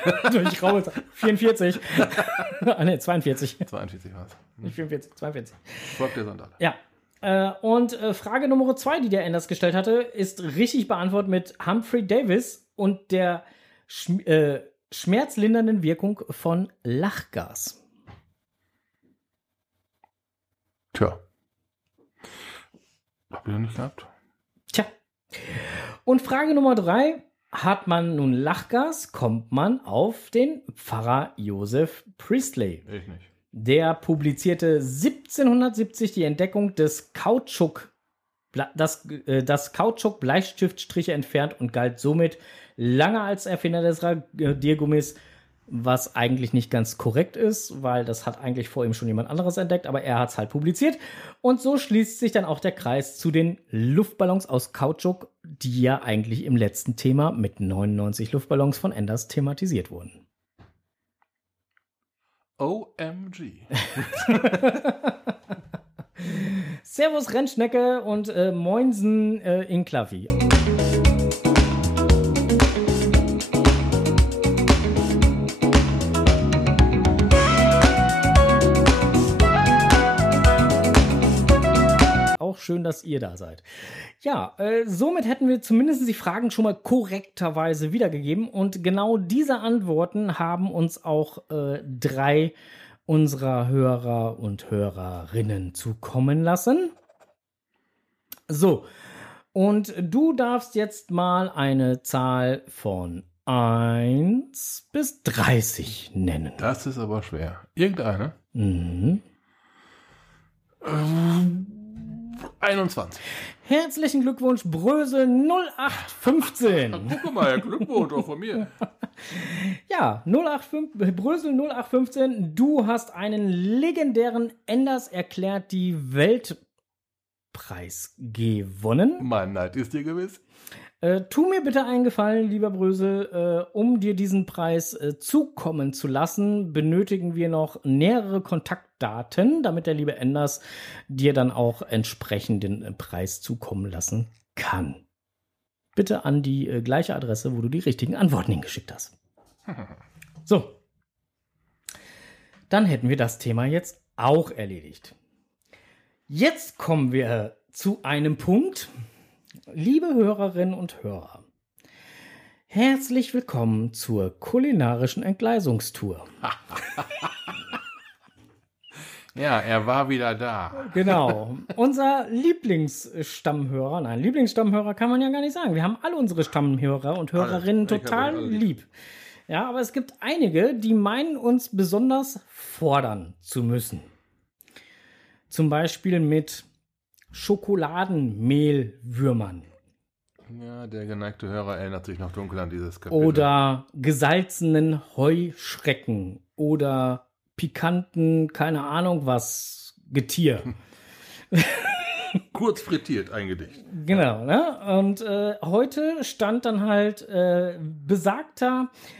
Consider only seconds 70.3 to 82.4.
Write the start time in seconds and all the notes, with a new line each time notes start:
Already playing: B1 C#4 F#4 A#4 B4
70.40 B3, closed hi-hat
70.52 D#2, kick, snare, clap
70.67 G#3
70.78 C#2 D#4 E4 G#4 B4, muted clean electric guitar stroke, open hi-hat
70.93 G#3, closed hi-hat
71.05 C#2 C#4, kick, closed hi-hat
71.19 closed hi-hat
71.31 muted clean electric guitar stroke, closed hi-hat
71.44 C#3 B3 D#4 E4 G#4 B4, closed hi-hat
71.57 C#2 C#4, kick, snare, clap
71.72 muted clean electric guitar stroke
71.83 E2, closed hi-hat
71.97 E4, closed hi-hat
72.09 D#2 C#4 D#4 F#4 A#4, muted clean electric guitar stroke, kick, closed hi-hat
72.24 closed hi-hat
72.36 C#2 C#4, closed hi-hat
72.49 A#3, closed hi-hat
72.61 kick, snare, clap
72.76 G#3
72.87 C2 C#4 D#4 F#4 G#4, muted clean electric guitar stroke, open hi-hat
73.01 G#3, closed hi-hat
73.13 C#2 B3 C#4 D#4 E4 G#4, kick, closed hi-hat
73.28 closed hi-hat
73.40 muted clean electric guitar stroke, closed hi-hat
73.53 C#3 B3 D#4 E4 G#4, closed hi-hat
73.66 C#2 C#4, kick, snare, clap
73.80 muted clean electric guitar stroke
73.92 G#1 B3 C#4 F#4 A#4, closed hi-hat
74.06 D#4, closed hi-hat
74.18 muted clean electric guitar stroke, kick, closed hi-hat
74.32 closed hi-hat
74.44 B1 C#4, closed hi-hat
74.57 B3, closed hi-hat
74.69 D#2, kick, snare, clap
74.84 G#3
74.96 C#2 B3 D#4 E4 G#4, muted clean electric guitar stroke, open hi-hat
75.10 G#3, closed hi-hat
75.22 C#2 C#4, kick, closed hi-hat
75.49 muted clean electric guitar stroke, closed hi-hat
75.62 C#3 B3 D#4 E4 G#4, closed hi-hat
75.74 C#2 C#4, kick, snare, clap
75.89 muted clean electric guitar stroke
76.01 E2 C#5, closed hi-hat
76.14 E4 E5, closed hi-hat
76.26 D#2 A#3 C#4 D#4 F#4 D#5, muted clean electric guitar stroke, kick, snare
76.42 C#2
76.53 D#2 D#4, high tom
76.66 C#2 C#4 F#5, high tom
76.79 B1 G#3 C#4 D#4 F#4 G#5, kick, mid tom
76.93 B1 B3
77.05 B1 G#3 C#4 D#4 F#4 F#5, muted clean electric guitar stroke, floor tom
77.19 C2 G#3, floor tom
77.31 C#2 E3 B3 C#4 E4 F#4 C#5, kick, crash
77.45 E5, muted clean electric guitar stroke
77.57 C#2 B3, closed hi-hat
77.71 B3 B4, closed hi-hat
77.83 C#4 F#5, kick, snare, clap
77.97 B1, muted clean electric guitar stroke, closed hi-hat
78.09 closed hi-hat
78.23 G#1 C#4, closed hi-hat
78.35 C#2 C#4 C#5, kick, closed hi-hat
78.49 B3, closed hi-hat
78.61 C#2 B3 D#4 E4 F#4, muted clean electric guitar stroke, closed hi-hat
78.75 B3, closed hi-hat
78.87 B3 B4, muted clean electric guitar stroke, kick, snare, clap
79.01 B1 C#4, closed hi-hat
79.13 E1 B3 D#4 E4 F#4, open hi-hat
79.28 F1, closed hi-hat
79.39 F#1 E3 G#3 B3 C#4 E4 F#4 G#4 E5, kick, closed hi-hat
79.54 G#3 G#4 G#5, muted clean electric guitar stroke
79.66 F#1 B3, closed hi-hat
79.80 G#3 G#4, closed hi-hat
79.91 B3 C#4 B4 F#5, kick, snare, clap
80.06 muted clean electric guitar stroke
80.18 G#1 E5, closed hi-hat
80.32 C#4, closed hi-hat
80.44 B3 B4, kick, closed hi-hat
80.58 F#1 B3, closed hi-hat
80.70 F#2 B3 C#4 E4 G#4, muted clean electric guitar stroke, closed hi-hat
80.84 B3, closed hi-hat
80.95 C#2, muted clean electric guitar stroke, kick, snare, clap
81.10 C#4, closed hi-hat
81.22 C2 B3 C#4 E4 G#4, open hi-hat
81.36 closed hi-hat
81.48 C#2 E3 F#3 B3 C#4 E4 F#4 C#5, kick, closed hi-hat
81.62 E5, muted clean electric guitar stroke, closed hi-hat
81.75 C#2 B3, closed hi-hat
81.89 closed hi-hat
82.00 C#4 F#5, kick, snare, clap
82.15 B1, muted clean electric guitar stroke
82.27 closed hi-hat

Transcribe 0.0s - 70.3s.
Durch raue Zeit. 44. ah, ne, 42. 42 war es. Nicht 44, 42. Volk der Sandale. Ja. Äh, und äh, Frage Nummer zwei, die der Enders gestellt hatte, ist richtig beantwortet mit Humphrey Davis und der Schm äh, schmerzlindernden Wirkung von Lachgas. Tja. Hab ich noch nicht gehabt. Und Frage Nummer drei, hat man nun Lachgas, kommt man auf den Pfarrer Joseph Priestley. Ich nicht. Der publizierte 1770 die Entdeckung des Kautschuk, das, äh, das Kautschuk Bleistiftstriche entfernt und galt somit lange als Erfinder des Radiergummis, was eigentlich nicht ganz korrekt ist, weil das hat eigentlich vor ihm schon jemand anderes entdeckt, aber er hat es halt publiziert. Und so schließt sich dann auch der Kreis zu den Luftballons aus Kautschuk, die ja eigentlich im letzten Thema mit 99 Luftballons von Enders thematisiert wurden. OMG. Servus Rennschnecke und äh, Moinsen äh, in Klavi.